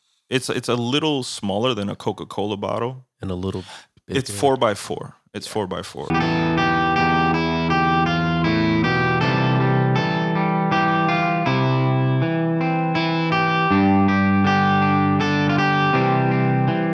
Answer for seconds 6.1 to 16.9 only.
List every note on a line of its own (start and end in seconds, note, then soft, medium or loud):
6.10 6.97 E2 medium
6.10 6.22 E3 medium
6.10 9.23 G3 soft
6.10 9.22 B3 soft
6.14 6.20 G4 medium
6.20 8.09 E3 medium
6.20 6.57 A4 loud
6.58 6.95 G4 medium
6.96 9.23 E2 medium
6.96 7.34 G4 loud
7.34 7.70 E4 medium
7.70 8.06 G4 medium
8.06 8.44 F4 medium
8.44 8.84 A2 medium
8.44 8.83 E4 medium
8.84 9.21 B2 medium
8.84 9.20 G4 medium
9.21 9.97 C3 medium
9.21 9.97 E3 soft
9.21 9.60 G3 soft
9.21 9.94 A4 medium
9.60 10.35 G3 soft
9.96 10.71 E3 medium
9.96 10.71 A4 medium
10.35 13.85 G3 soft
10.72 11.42 E3 medium
10.72 11.46 G4 medium
11.09 11.46 F4 medium
11.46 12.21 C3 medium
11.46 12.94 E4 medium
12.22 12.95 E3 medium
12.61 13.66 C4 soft
12.95 13.65 E3 medium
12.95 13.31 E4 medium
13.32 14.06 G4 medium
13.71 15.89 G2 medium
13.71 14.81 D4 medium
14.08 14.46 G4 soft
14.44 15.19 D3 medium
14.44 15.20 G4 loud
14.82 15.89 D4 soft
15.20 15.93 D3 medium
15.20 15.49 A4 loud
15.49 15.56 F4 medium
15.58 16.93 G4 medium
15.93 16.68 C3 medium
15.93 16.67 E3 medium
15.93 16.93 G3 soft
15.93 16.30 C4 medium
16.31 16.93 C4 soft
16.68 16.93 E3 medium